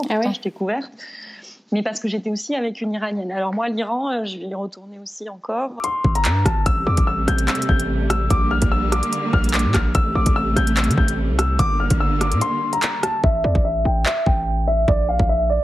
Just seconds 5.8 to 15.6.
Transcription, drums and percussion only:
5.84 closed hi-hat
6.04 kick
6.15 closed hi-hat
6.25 clap, closed hi-hat
6.45 kick, cross-stick, closed hi-hat
6.66 kick, closed hi-hat
6.97 kick, closed hi-hat
7.28 cross-stick, closed hi-hat
7.38 closed hi-hat
7.48 clap, closed hi-hat
7.55 closed hi-hat
7.62 closed hi-hat
7.69 kick
7.80 closed hi-hat
8.10 cross-stick, closed hi-hat
8.30 kick, closed hi-hat
8.62 kick, closed hi-hat
8.92 cross-stick, closed hi-hat
9.03 closed hi-hat
9.13 closed hi-hat
9.33 kick
9.44 closed hi-hat
9.49 closed hi-hat
9.54 clap, closed hi-hat
9.59 closed hi-hat
9.74 kick, cross-stick, clap, closed hi-hat
9.95 kick, closed hi-hat
10.26 kick, closed hi-hat
10.56 cross-stick, closed hi-hat
10.67 closed hi-hat
10.77 clap, closed hi-hat
10.84 closed hi-hat
10.91 closed hi-hat
10.98 kick
11.08 closed hi-hat
11.39 cross-stick, closed hi-hat
11.59 kick, closed hi-hat
11.90 kick, closed hi-hat
12.21 cross-stick, closed hi-hat
12.32 closed hi-hat
12.41 closed hi-hat
12.73 closed hi-hat
12.82 clap, closed hi-hat
13.03 cross-stick, closed hi-hat
13.24 kick
13.55 kick
14.06 clap
14.26 kick
14.88 kick
15.19 kick

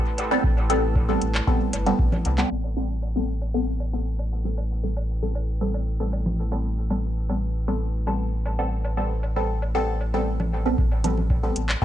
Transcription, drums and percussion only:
0.18 closed hi-hat, low woodblock
0.44 kick
0.57 low woodblock
0.70 closed hi-hat
0.96 kick, low woodblock
1.22 closed hi-hat
1.35 clap, low woodblock
1.47 kick
1.73 closed hi-hat, low woodblock
1.86 closed hi-hat
1.99 kick
2.12 low conga, low woodblock
2.25 closed hi-hat
2.38 clap
2.64 low woodblock
3.02 low woodblock
3.42 low woodblock
3.80 low woodblock
4.19 low woodblock
4.58 low woodblock
4.97 low woodblock
5.35 low woodblock
5.74 low woodblock
6.13 low woodblock
6.26 low conga
6.52 low woodblock
6.90 low woodblock
7.29 low woodblock
7.68 low woodblock
8.07 low woodblock
8.46 low woodblock
8.85 low woodblock
9.23 low woodblock
9.62 low woodblock
10.01 low woodblock
10.40 low conga, low woodblock
10.78 kick
10.92 low woodblock
11.04 closed hi-hat, low conga
11.17 low conga
11.30 kick, low woodblock
11.56 closed hi-hat
11.69 clap, low woodblock

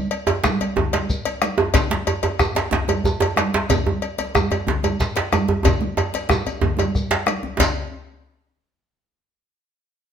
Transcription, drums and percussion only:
0.11 cowbell
0.27 cowbell, djembe slap, djembe tone, high conga
0.44 bombo rim, bombo low, djembe slap, high conga, shekere
0.60 cowbell, djembe tone
0.76 djembe slap, djembe tone, low conga, djembe bass
0.93 cowbell, djembe slap, high conga
1.10 bombo low, high conga, shekere
1.25 cowbell, djembe slap, high conga
1.42 bombo rim, cowbell, high conga, shekere
1.58 djembe slap, djembe tone
1.74 bombo low, cowbell, djembe slap, djembe bass, low conga, shekere
1.91 djembe slap, high conga
2.07 cowbell, high conga, djembe tone
2.23 cowbell, djembe slap, djembe tone, high conga
2.39 bombo rim, bombo low, djembe tone, shekere
2.55 cowbell, djembe slap, djembe tone
2.71 djembe slap, low conga, djembe bass
2.88 cowbell, djembe slap, high conga, djembe tone
3.03 bombo low, high conga, djembe tone, shekere
3.20 cowbell, djembe slap, djembe tone, high conga
3.37 bombo rim, cowbell, djembe slap, high conga
3.54 djembe slap, djembe tone
3.69 bombo low, cowbell, djembe tone, low conga, djembe bass, shekere
3.86 high conga, djembe tone
4.02 cowbell, high conga
4.18 cowbell, djembe slap, high conga
4.35 bombo rim, bombo low, high conga, djembe tone, shekere
4.51 cowbell, djembe tone
4.67 djembe slap, low conga, djembe bass
4.83 cowbell, djembe slap, high conga, djembe tone
5.00 bombo low, djembe slap, high conga, shekere
5.16 cowbell, djembe slap, high conga
5.32 bombo rim, cowbell, high conga, djembe tone, shekere
5.48 djembe slap, djembe tone
5.64 bombo rim, bombo low, cowbell, djembe tone, djembe bass, low conga, shekere
5.81 bombo rim, high conga
5.97 cowbell, djembe slap, djembe tone
6.13 cowbell, djembe slap, high conga, shekere
6.29 bombo rim, bombo low, high conga, djembe tone, shekere
6.46 bombo rim, cowbell, djembe slap, djembe tone, shekere
6.61 djembe slap, djembe tone, low conga, djembe bass
6.77 cowbell, high conga, djembe tone, shekere
6.95 bombo rim, bombo low, shekere
7.11 bombo rim, cowbell, djembe slap, high conga
7.26 bombo rim, cowbell, djembe slap, high conga
7.43 djembe tone, high conga
7.58 bombo low, cowbell, djembe slap, low conga, djembe bass, shekere

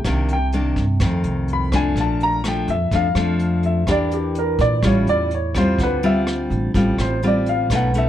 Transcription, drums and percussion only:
0.04 kick, cross-stick, closed hi-hat
0.29 closed hi-hat
0.52 closed hi-hat
0.76 kick, closed hi-hat
1.00 kick, cross-stick, closed hi-hat
1.24 closed hi-hat
1.48 closed hi-hat
1.72 kick, cross-stick, closed hi-hat
1.96 kick, closed hi-hat
2.20 closed hi-hat
2.44 cross-stick, closed hi-hat
2.68 closed hi-hat
2.91 kick, closed hi-hat
3.15 cross-stick, closed hi-hat
3.39 closed hi-hat
3.63 closed hi-hat
3.87 kick, cross-stick, closed hi-hat
4.11 closed hi-hat
4.35 closed hi-hat
4.59 kick, closed hi-hat
4.83 kick, cross-stick, closed hi-hat
5.07 closed hi-hat
5.31 closed hi-hat
5.55 kick, cross-stick, closed hi-hat
5.79 kick, closed hi-hat
6.03 closed hi-hat
6.27 cross-stick, closed hi-hat
6.51 closed hi-hat
6.74 kick, closed hi-hat
6.98 cross-stick, closed hi-hat
7.23 closed hi-hat
7.46 closed hi-hat
7.70 kick, cross-stick, closed hi-hat
7.94 closed hi-hat

